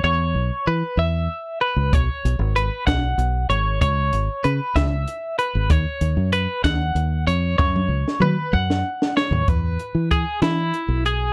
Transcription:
<<
  \new Staff \with { instrumentName = "Clean electric guitar" } { \time 6/8 \key e \major \tempo 4. = 64 cis''4 b'8 e''4 b'8 | cis''4 b'8 fis''4 cis''8 | cis''4 b'8 e''4 b'8 | cis''4 b'8 fis''4 cis''8 |
cis''4 b'8 fis''4 cis''8 | b'4 gis'8 e'4 gis'8 | }
  \new Staff \with { instrumentName = "Fingered electric bass" } { \clef bass \time 6/8 \key e \major e,8 b,,16 r16 e16 r16 e,8 r8. cis,16 | b,,16 r16 b,,16 gis,,8 r16 b,,8 b,,8 gis,,8 | cis,8 gis,,16 r16 cis16 r16 cis,8 r8. gis,,16 | dis,16 r16 dis,16 fis,8 r16 dis,8 dis,8 eis,8 |
fis,8 cis,16 r16 fis16 r16 fis,8 r8. dis,16 | e,8 r16 e8 r16 e8 r16 b,,8. | }
  \new DrumStaff \with { instrumentName = "Drums" } \drummode { \time 6/8 r4. r4. | <hh bd>8 hh8 hh8 <hh bd sn>8 hh8 hh8 | <hh bd>8 hh8 hh8 <hh bd sn>8 hh8 hh8 | <hh bd>8 hh8 hh8 <hh bd sn>8 hh8 hh8 |
<bd tommh>16 tommh8 sn16 toml8 bd16 sn8 sn16 sn16 tomfh16 | <hh bd>8 hh8 <hh bd>8 <hh sn>8 hh8 hh8 | }
>>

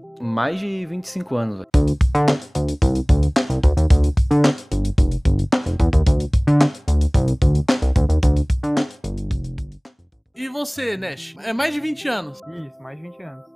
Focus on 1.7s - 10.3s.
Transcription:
<<
  \new Staff \with { instrumentName = "Analog synth bass" } { \clef bass \time 4/4 \key c \mixolydian \tempo 4 = 111 d,8 r16 d8 r16 d,8 c,8 d,8 r16 c,16 d,16 ees,16 | d,8 r16 d8 r16 g,,8 f,,8 g,,8 r16 f,,16 e,16 ees,16 | d,8 r16 d8 r16 d,8 c,8 d,8 r16 c,16 d,16 ees,16 | d,8 r16 d8 r16 g,,8 f,,8 g,,8 r16 f,,16 a,,16 gis,,16 | }
  \new DrumStaff \with { instrumentName = "Drums" } \drummode { \time 4/4 <hh bd>16 hh16 <hh bd>16 hh16 <hc sn>16 hh16 hh16 hh16 <hh bd>16 hh16 <hh bd>16 hh16 <hc sn>16 hh16 <hh bd>16 hh16 | <hh bd>16 hh16 <hh bd>16 hh16 <hc sn>16 hh16 hh16 hh16 <hh bd>16 hh16 <hh bd>16 hh16 <hc sn>16 hh16 <hh bd>16 <hh bd>16 | <hh bd>16 hh16 <hh bd>16 hh16 <hc sn>16 hh16 hh16 hh16 <hh bd>16 hh16 <hh bd>16 hh16 <hc sn>16 hh16 <hh bd>16 hh16 | <hh bd>16 hh16 <hh bd>16 hh16 <hc sn>16 hh16 hh16 hh16 <hh bd>16 hh16 <hh bd>16 hh16 <hc sn>16 hh16 <hh bd>16 <hh bd>16 | }
>>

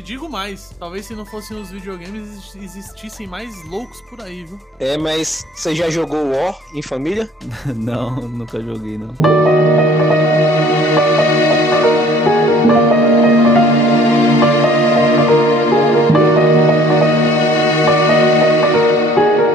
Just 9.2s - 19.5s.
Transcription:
<<
  \new Staff \with { instrumentName = "Upright piano" } { \time 4/4 \key ees \minor \tempo 4 = 139 d''8 ees''8. ees''8 d''16 ees''2 | d''8 ees''8. ees''8 d''16 bes'4 aes'8 bes'8 | d''8 ees''8. ees''8 d''16 f''2 | d''8 ees''8. ees''8 d''16 bes'4 aes'8 bes'8 |
d''8 ees''8. ees''8 d''16 ees''2 | d''8 ees''8. ees''8 d''16 bes'4 aes'8 bes'8 | }
  \new Staff \with { instrumentName = "Felt piano" } { \time 4/4 \key ees \minor <ees ees' ges' bes'>1~ | <ees ees' ges' bes'>1 | <bes bes' f''>1~ | <bes bes' f''>1 |
<ees ees' ges' bes'>1~ | <ees ees' ges' bes'>1 | }
  \new Staff \with { instrumentName = "String section" } { \time 4/4 \key ees \minor << { <ees ges'>1~ | <ees ges'>1 | <d f'>1~ | <d f'>1 |
<ees ges'>1~ | <ees ges'>1 | } \\ { bes1~ | bes1~ | bes1~ | bes1~ |
bes1~ | bes1 | } >> }
>>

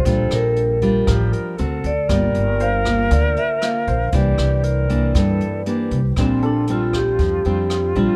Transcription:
<<
  \new Staff \with { instrumentName = "Grand piano" } { \time 4/4 \key c \mixolydian \tempo 4 = 118 c''8 r4. bes'4. r8 | r4 c''2~ c''8 c''8~ | c''8 r2. r8 | \key bes \lydian r8 a'2~ a'8 r4 | }
  \new Staff \with { instrumentName = "Vibraphone" } { \time 4/4 \key c \mixolydian c''8 bes'4. r4. d''8~ | d''4 f''4 d''8 e''8 f''4 | d''2. r4 | \key bes \lydian c'8 d'8 f'8 g'2 f'8 | }
  \new Staff \with { instrumentName = "Flute" } { \time 4/4 \key c \mixolydian a'4. r8 g'8 bes'8 a'4 | bes'1 | g'4 bes'4 a'4 g'4 | \key bes \lydian f'1 | }
  \new Staff \with { instrumentName = "Nylon-string guitar" } { \time 4/4 \key c \mixolydian << { <g d' f'>4. <g d' f'>4. <c' fis'>8 r8 | <bes f'>4. <bes f'>4. <bes f'>8 r8 | <e bes d'>4. <e bes d'>4. <e bes d'>8 r8 | \key bes \lydian <g c' d'>4 <g c' d'>4. <g c' d'>4 <g c' d'>8 | } \\ { bes,2 f4 r4 | g2 d2 | c2 g,2 | bes,2 f2 | } >> }
  \new Staff \with { instrumentName = "Upright bass" } { \clef bass \time 4/4 \key c \mixolydian bes,,8 bes,,4. a,,8 r8 d,8 d,8 | g,,8 g,,4. d,8 r4 bes,,8 | c,8 c,4. g,8 r4 c,8 | \key bes \lydian bes,,2 f,8 f,4 bes,,16 r16 | }
  \new DrumStaff \with { instrumentName = "Drums" } \drummode { \time 4/4 <hh bd>8 <hh ss>8 hh8 <hh bd>8 <hh bd ss>8 hh8 hh8 <hh bd>8 | <hh bd ss>8 hh8 hh8 <hh bd ss>8 <hh bd>8 hh8 <hh ss>8 <hh bd>8 | <hh bd>8 <hh ss>8 hh8 <hh bd>8 <hh bd ss>8 hh8 hh8 <hh bd>8 | <hh bd ss>8 hh8 hh8 <hh bd ss>8 <hh bd>8 hh8 <hh ss>8 <hh bd>8 | }
>>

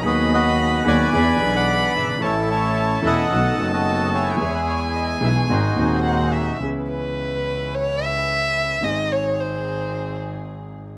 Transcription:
<<
  \new Staff \with { instrumentName = "Violin" } { \time 4/4 \key e \major \tempo 4 = 110 b''2 b''2 | a''2 a''4.~ a''16. g''32 | gis''2. fis''8 e''8 | \key gis \phrygian r8 b'4. cis''8 e''4. |
dis''8 cis''8 bis'4. r4. | }
  \new Staff \with { instrumentName = "Bandoneon" } { \time 4/4 \key e \major << { dis''8 dis''4 gis''4~ gis''16 fis''8. e''8 | cis''8 cis''4 fis''4~ fis''16 dis''8. cis''8~ | cis''16 b'16 cis''8 dis''8 e''16 cis''16 bis'4. r8 | \key gis \phrygian r1 |
r1 | } \\ { <fis' b'>8 <fis' b'>4 <b' d''>4~ <b' d''>16 <b' d''>4~ <b' d''>16 | <e' a'>8 <e' a'>4 <a' dis''>4~ <a' dis''>16 <fis' a'>8. <e' gis'>8~ | <e' gis'>4. r8 <dis' fis'>2 | r1 |
r1 | } >> }
  \new Staff \with { instrumentName = "String section" } { \time 4/4 \key e \major <b fis' gis'>4. <b fis' gis'>8 <d' e' gis'>8 <d' e' gis'>4. | <cis' e' a'>4. <cis' e' a'>8 <b dis' a'>8 <b dis' a'>4. | <b e' gis'>4. <b e' gis'>8 <bis fis' gis'>8 <bis fis' gis'>4. | \key gis \phrygian <cis' e' b'>1 |
<bis dis' gis'>1 | }
  \new Staff \with { instrumentName = "Grand piano" } { \clef bass \time 4/4 \key e \major << { <dis, dis fis b dis' gis'>4. <dis, dis fis b dis' gis'>8 <e, e b d' gis'>8 <b,, b, e b d' gis'>4. | <a,, a, e a cis' a'>4. <e,, e, e a cis' a'>8 <b,, b, dis a b fis'>8 <fis,, fis, dis a b fis'>4. | <e, e gis b gis'>4. <b,, b, e gis b gis'>8 <gis,, gis, dis gis bis fis'>8 <dis,, dis, dis gis bis fis'>4. | \key gis \phrygian <cis, cis e b cis' gis'>1 |
<gis,, gis, dis gis bis gis'>1 | } \\ { r2. r8 r32 fis,,32 g,,32 gis,,32 | r1 | r1 | r1 |
r1 | } >> }
  \new Staff \with { instrumentName = "Double bass" } { \clef bass \time 4/4 \key e \major dis,4. dis,8 e,8 b,,4 g,,8 | a,,4. e,,8 b,,8 fis,,4. | e,4. b,,8 gis,,8 dis,4. | \key gis \phrygian cis,1 |
gis,,1 | }
>>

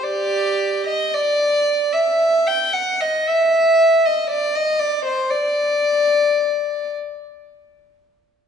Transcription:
\new Staff \with { instrumentName = "Violin" } { \time 4/4 \key d \phrygian \tempo 4 = 56 <g' d''>8. ees''16 d''8. e''8 g''16 fis''16 ees''16 e''8. ees''16 | d''16 ees''16 d''16 c''16 d''4. r4. | }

